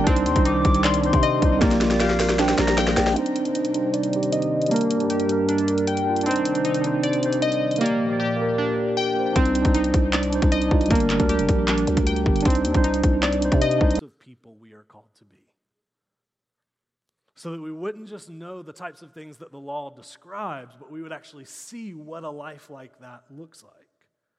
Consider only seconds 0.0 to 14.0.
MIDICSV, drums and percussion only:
0, 0, Header, 1, 2, 480
1, 0, Start_track
1, 0, Key_signature, -3, "minor"
1, 0, Tempo, 387097
1, 83, Time_signature, 4, 2, 24, 8
1, 17351, End_track
2, 0, Start_track
2, 0, Title_t, "Drums"
2, 83, Note_on_c, 9, 36, 125
2, 83, Note_on_c, 9, 42, 82
2, 203, Note_off_c, 9, 42, 0
2, 203, Note_on_c, 9, 42, 64
2, 207, Note_off_c, 9, 36, 0
2, 323, Note_off_c, 9, 42, 0
2, 323, Note_on_c, 9, 42, 87
2, 443, Note_off_c, 9, 42, 0
2, 443, Note_on_c, 9, 42, 54
2, 444, Note_on_c, 9, 36, 91
2, 563, Note_off_c, 9, 42, 0
2, 563, Note_on_c, 9, 42, 79
2, 568, Note_off_c, 9, 36, 0
2, 687, Note_off_c, 9, 42, 0
2, 803, Note_on_c, 9, 36, 97
2, 803, Note_on_c, 9, 42, 80
2, 923, Note_off_c, 9, 42, 0
2, 923, Note_on_c, 9, 42, 60
2, 927, Note_off_c, 9, 36, 0
2, 1043, Note_off_c, 9, 42, 0
2, 1043, Note_on_c, 9, 42, 82
2, 1044, Note_on_c, 9, 39, 113
2, 1163, Note_off_c, 9, 42, 0
2, 1163, Note_on_c, 9, 42, 83
2, 1168, Note_off_c, 9, 39, 0
2, 1283, Note_off_c, 9, 42, 0
2, 1283, Note_on_c, 9, 42, 52
2, 1403, Note_off_c, 9, 42, 0
2, 1403, Note_on_c, 9, 36, 109
2, 1403, Note_on_c, 9, 42, 64
2, 1523, Note_off_c, 9, 42, 0
2, 1523, Note_on_c, 9, 42, 77
2, 1527, Note_off_c, 9, 36, 0
2, 1647, Note_off_c, 9, 42, 0
2, 1762, Note_on_c, 9, 36, 90
2, 1763, Note_on_c, 9, 42, 70
2, 1886, Note_off_c, 9, 36, 0
2, 1887, Note_off_c, 9, 42, 0
2, 2003, Note_on_c, 9, 36, 120
2, 2003, Note_on_c, 9, 38, 62
2, 2003, Note_on_c, 9, 42, 83
2, 2123, Note_off_c, 9, 38, 0
2, 2123, Note_off_c, 9, 42, 0
2, 2123, Note_on_c, 9, 38, 55
2, 2123, Note_on_c, 9, 42, 66
2, 2127, Note_off_c, 9, 36, 0
2, 2243, Note_off_c, 9, 38, 0
2, 2243, Note_off_c, 9, 42, 0
2, 2243, Note_on_c, 9, 38, 71
2, 2243, Note_on_c, 9, 42, 86
2, 2362, Note_off_c, 9, 38, 0
2, 2362, Note_off_c, 9, 42, 0
2, 2362, Note_on_c, 9, 38, 63
2, 2362, Note_on_c, 9, 42, 53
2, 2482, Note_off_c, 9, 38, 0
2, 2482, Note_off_c, 9, 42, 0
2, 2482, Note_on_c, 9, 38, 78
2, 2482, Note_on_c, 9, 42, 80
2, 2603, Note_off_c, 9, 38, 0
2, 2603, Note_on_c, 9, 38, 67
2, 2606, Note_off_c, 9, 42, 0
2, 2722, Note_off_c, 9, 38, 0
2, 2722, Note_on_c, 9, 38, 86
2, 2722, Note_on_c, 9, 46, 79
2, 2843, Note_off_c, 9, 38, 0
2, 2843, Note_on_c, 9, 38, 76
2, 2843, Note_on_c, 9, 42, 61
2, 2846, Note_off_c, 9, 46, 0
2, 2962, Note_off_c, 9, 38, 0
2, 2962, Note_off_c, 9, 42, 0
2, 2962, Note_on_c, 9, 38, 91
2, 2962, Note_on_c, 9, 42, 79
2, 3083, Note_off_c, 9, 38, 0
2, 3083, Note_off_c, 9, 42, 0
2, 3083, Note_on_c, 9, 38, 83
2, 3083, Note_on_c, 9, 42, 81
2, 3202, Note_off_c, 9, 38, 0
2, 3202, Note_off_c, 9, 42, 0
2, 3202, Note_on_c, 9, 38, 100
2, 3202, Note_on_c, 9, 42, 52
2, 3322, Note_off_c, 9, 38, 0
2, 3322, Note_off_c, 9, 42, 0
2, 3322, Note_on_c, 9, 38, 90
2, 3322, Note_on_c, 9, 42, 62
2, 3442, Note_off_c, 9, 38, 0
2, 3442, Note_off_c, 9, 42, 0
2, 3442, Note_on_c, 9, 38, 106
2, 3442, Note_on_c, 9, 42, 77
2, 3562, Note_off_c, 9, 38, 0
2, 3562, Note_on_c, 9, 38, 92
2, 3566, Note_off_c, 9, 42, 0
2, 3682, Note_off_c, 9, 38, 0
2, 3682, Note_on_c, 9, 38, 116
2, 3682, Note_on_c, 9, 42, 69
2, 3802, Note_off_c, 9, 38, 0
2, 3802, Note_on_c, 9, 38, 96
2, 3806, Note_off_c, 9, 42, 0
2, 3922, Note_on_c, 9, 42, 77
2, 3926, Note_off_c, 9, 38, 0
2, 4042, Note_off_c, 9, 42, 0
2, 4042, Note_on_c, 9, 42, 58
2, 4162, Note_off_c, 9, 42, 0
2, 4162, Note_on_c, 9, 42, 81
2, 4282, Note_off_c, 9, 42, 0
2, 4282, Note_on_c, 9, 42, 51
2, 4402, Note_off_c, 9, 42, 0
2, 4402, Note_on_c, 9, 42, 82
2, 4522, Note_off_c, 9, 42, 0
2, 4522, Note_on_c, 9, 42, 62
2, 4642, Note_off_c, 9, 42, 0
2, 4642, Note_on_c, 9, 42, 71
2, 4766, Note_off_c, 9, 42, 0
2, 4882, Note_on_c, 9, 42, 77
2, 5002, Note_off_c, 9, 42, 0
2, 5002, Note_on_c, 9, 42, 55
2, 5122, Note_off_c, 9, 42, 0
2, 5122, Note_on_c, 9, 42, 70
2, 5243, Note_off_c, 9, 42, 0
2, 5243, Note_on_c, 9, 42, 60
2, 5362, Note_off_c, 9, 42, 0
2, 5362, Note_on_c, 9, 42, 81
2, 5483, Note_off_c, 9, 42, 0
2, 5483, Note_on_c, 9, 42, 50
2, 5607, Note_off_c, 9, 42, 0
2, 5723, Note_on_c, 9, 42, 42
2, 5783, Note_off_c, 9, 42, 0
2, 5783, Note_on_c, 9, 42, 50
2, 5843, Note_off_c, 9, 42, 0
2, 5843, Note_on_c, 9, 42, 60
2, 5903, Note_off_c, 9, 42, 0
2, 5903, Note_on_c, 9, 42, 70
2, 5963, Note_off_c, 9, 42, 0
2, 5963, Note_on_c, 9, 42, 58
2, 6083, Note_off_c, 9, 42, 0
2, 6083, Note_on_c, 9, 42, 80
2, 6203, Note_off_c, 9, 42, 0
2, 6203, Note_on_c, 9, 42, 48
2, 6323, Note_off_c, 9, 42, 0
2, 6323, Note_on_c, 9, 42, 81
2, 6443, Note_off_c, 9, 42, 0
2, 6443, Note_on_c, 9, 42, 61
2, 6563, Note_off_c, 9, 42, 0
2, 6563, Note_on_c, 9, 42, 71
2, 6687, Note_off_c, 9, 42, 0
2, 6803, Note_on_c, 9, 42, 74
2, 6923, Note_off_c, 9, 42, 0
2, 6923, Note_on_c, 9, 42, 56
2, 7043, Note_off_c, 9, 42, 0
2, 7043, Note_on_c, 9, 42, 69
2, 7163, Note_off_c, 9, 42, 0
2, 7163, Note_on_c, 9, 42, 59
2, 7283, Note_off_c, 9, 42, 0
2, 7283, Note_on_c, 9, 42, 82
2, 7403, Note_off_c, 9, 42, 0
2, 7403, Note_on_c, 9, 42, 52
2, 7527, Note_off_c, 9, 42, 0
2, 7643, Note_on_c, 9, 42, 39
2, 7703, Note_off_c, 9, 42, 0
2, 7703, Note_on_c, 9, 42, 48
2, 7763, Note_off_c, 9, 42, 0
2, 7763, Note_on_c, 9, 42, 62
2, 7823, Note_off_c, 9, 42, 0
2, 7823, Note_on_c, 9, 42, 70
2, 7883, Note_off_c, 9, 42, 0
2, 7883, Note_on_c, 9, 42, 61
2, 8003, Note_off_c, 9, 42, 0
2, 8003, Note_on_c, 9, 42, 81
2, 8123, Note_off_c, 9, 42, 0
2, 8123, Note_on_c, 9, 42, 49
2, 8243, Note_off_c, 9, 42, 0
2, 8243, Note_on_c, 9, 42, 83
2, 8363, Note_off_c, 9, 42, 0
2, 8363, Note_on_c, 9, 42, 61
2, 8483, Note_off_c, 9, 42, 0
2, 8483, Note_on_c, 9, 42, 67
2, 8607, Note_off_c, 9, 42, 0
2, 8723, Note_on_c, 9, 42, 76
2, 8843, Note_off_c, 9, 42, 0
2, 8843, Note_on_c, 9, 42, 57
2, 8963, Note_off_c, 9, 42, 0
2, 8963, Note_on_c, 9, 42, 67
2, 9083, Note_off_c, 9, 42, 0
2, 9083, Note_on_c, 9, 42, 62
2, 9203, Note_off_c, 9, 42, 0
2, 9203, Note_on_c, 9, 42, 81
2, 9323, Note_off_c, 9, 42, 0
2, 9323, Note_on_c, 9, 42, 50
2, 9447, Note_off_c, 9, 42, 0
2, 9563, Note_on_c, 9, 42, 41
2, 9623, Note_off_c, 9, 42, 0
2, 9623, Note_on_c, 9, 42, 51
2, 9683, Note_off_c, 9, 42, 0
2, 9683, Note_on_c, 9, 42, 61
2, 9743, Note_off_c, 9, 42, 0
2, 9743, Note_on_c, 9, 42, 70
2, 9867, Note_off_c, 9, 42, 0
2, 11603, Note_on_c, 9, 36, 122
2, 11603, Note_on_c, 9, 42, 80
2, 11723, Note_off_c, 9, 42, 0
2, 11723, Note_on_c, 9, 42, 61
2, 11727, Note_off_c, 9, 36, 0
2, 11843, Note_off_c, 9, 42, 0
2, 11843, Note_on_c, 9, 42, 86
2, 11964, Note_off_c, 9, 42, 0
2, 11964, Note_on_c, 9, 36, 92
2, 11964, Note_on_c, 9, 42, 52
2, 12083, Note_off_c, 9, 42, 0
2, 12083, Note_on_c, 9, 42, 83
2, 12088, Note_off_c, 9, 36, 0
2, 12203, Note_off_c, 9, 42, 0
2, 12203, Note_on_c, 9, 42, 62
2, 12323, Note_off_c, 9, 42, 0
2, 12323, Note_on_c, 9, 36, 97
2, 12323, Note_on_c, 9, 42, 71
2, 12447, Note_off_c, 9, 36, 0
2, 12447, Note_off_c, 9, 42, 0
2, 12563, Note_on_c, 9, 42, 79
2, 12564, Note_on_c, 9, 39, 113
2, 12683, Note_off_c, 9, 42, 0
2, 12683, Note_on_c, 9, 42, 58
2, 12688, Note_off_c, 9, 39, 0
2, 12803, Note_off_c, 9, 42, 0
2, 12803, Note_on_c, 9, 42, 70
2, 12923, Note_off_c, 9, 42, 0
2, 12923, Note_on_c, 9, 36, 105
2, 12923, Note_on_c, 9, 42, 62
2, 13043, Note_off_c, 9, 42, 0
2, 13043, Note_on_c, 9, 42, 82
2, 13047, Note_off_c, 9, 36, 0
2, 13163, Note_off_c, 9, 42, 0
2, 13163, Note_on_c, 9, 42, 52
2, 13282, Note_on_c, 9, 36, 89
2, 13287, Note_off_c, 9, 42, 0
2, 13403, Note_on_c, 9, 42, 42
2, 13406, Note_off_c, 9, 36, 0
2, 13463, Note_off_c, 9, 42, 0
2, 13463, Note_on_c, 9, 42, 51
2, 13523, Note_off_c, 9, 42, 0
2, 13523, Note_on_c, 9, 36, 125
2, 13523, Note_on_c, 9, 42, 61
2, 13583, Note_off_c, 9, 42, 0
2, 13583, Note_on_c, 9, 42, 72
2, 13643, Note_off_c, 9, 42, 0
2, 13643, Note_on_c, 9, 42, 62
2, 13647, Note_off_c, 9, 36, 0
2, 13763, Note_off_c, 9, 42, 0
2, 13763, Note_on_c, 9, 42, 85
2, 13764, Note_on_c, 9, 39, 95
2, 13883, Note_off_c, 9, 42, 0
2, 13883, Note_on_c, 9, 42, 52
2, 13884, Note_on_c, 9, 36, 91
2, 13888, Note_off_c, 9, 39, 0
2, 14003, Note_off_c, 9, 42, 0
2, 14003, Note_on_c, 9, 42, 82
2, 14008, Note_off_c, 9, 36, 0
2, 14123, Note_off_c, 9, 42, 0
2, 14123, Note_on_c, 9, 42, 63
2, 14243, Note_off_c, 9, 42, 0
2, 14243, Note_on_c, 9, 36, 95
2, 14243, Note_on_c, 9, 42, 71
2, 14367, Note_off_c, 9, 36, 0
2, 14367, Note_off_c, 9, 42, 0
2, 14483, Note_on_c, 9, 42, 79
2, 14484, Note_on_c, 9, 39, 113
2, 14603, Note_off_c, 9, 42, 0
2, 14603, Note_on_c, 9, 42, 57
2, 14608, Note_off_c, 9, 39, 0
2, 14722, Note_off_c, 9, 42, 0
2, 14722, Note_on_c, 9, 42, 70
2, 14842, Note_off_c, 9, 42, 0
2, 14842, Note_on_c, 9, 36, 104
2, 14842, Note_on_c, 9, 42, 62
2, 14962, Note_off_c, 9, 42, 0
2, 14962, Note_on_c, 9, 42, 83
2, 14966, Note_off_c, 9, 36, 0
2, 15082, Note_off_c, 9, 42, 0
2, 15082, Note_on_c, 9, 42, 52
2, 15202, Note_on_c, 9, 36, 89
2, 15206, Note_off_c, 9, 42, 0
2, 15323, Note_on_c, 9, 42, 42
2, 15326, Note_off_c, 9, 36, 0
2, 15382, Note_off_c, 9, 42, 0
2, 15382, Note_on_c, 9, 42, 51
2, 15443, Note_off_c, 9, 42, 0
2, 15443, Note_on_c, 9, 36, 123
2, 15443, Note_on_c, 9, 42, 63
2, 15503, Note_off_c, 9, 42, 0
2, 15503, Note_on_c, 9, 42, 70
2, 15563, Note_off_c, 9, 42, 0
2, 15563, Note_on_c, 9, 42, 60
2, 15567, Note_off_c, 9, 36, 0
2, 15683, Note_off_c, 9, 42, 0
2, 15683, Note_on_c, 9, 42, 83
2, 15803, Note_off_c, 9, 42, 0
2, 15803, Note_on_c, 9, 36, 91
2, 15803, Note_on_c, 9, 42, 51
2, 15922, Note_off_c, 9, 42, 0
2, 15922, Note_on_c, 9, 42, 83
2, 15927, Note_off_c, 9, 36, 0
2, 16043, Note_off_c, 9, 42, 0
2, 16043, Note_on_c, 9, 42, 64
2, 16163, Note_off_c, 9, 42, 0
2, 16163, Note_on_c, 9, 36, 97
2, 16163, Note_on_c, 9, 42, 73
2, 16287, Note_off_c, 9, 36, 0
2, 16287, Note_off_c, 9, 42, 0
2, 16403, Note_on_c, 9, 42, 80
2, 16404, Note_on_c, 9, 39, 110
2, 16523, Note_off_c, 9, 42, 0
2, 16523, Note_on_c, 9, 42, 56
2, 16528, Note_off_c, 9, 39, 0
2, 16643, Note_off_c, 9, 42, 0
2, 16643, Note_on_c, 9, 42, 70
2, 16762, Note_on_c, 9, 36, 100
2, 16763, Note_off_c, 9, 42, 0
2, 16763, Note_on_c, 9, 42, 62
2, 16883, Note_off_c, 9, 42, 0
2, 16883, Note_on_c, 9, 42, 82
2, 16886, Note_off_c, 9, 36, 0
2, 17003, Note_off_c, 9, 42, 0
2, 17003, Note_on_c, 9, 42, 50
2, 17122, Note_on_c, 9, 36, 86
2, 17127, Note_off_c, 9, 42, 0
2, 17243, Note_on_c, 9, 42, 42
2, 17246, Note_off_c, 9, 36, 0
2, 17303, Note_off_c, 9, 42, 0
2, 17303, Note_on_c, 9, 42, 52
2, 17351, Note_off_c, 9, 42, 0
2, 17351, End_track
0, 0, End_of_file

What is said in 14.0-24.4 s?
of people we are called to be. So that we wouldn't just know the types of things that the law describes, but we would actually see what a life like that looks like.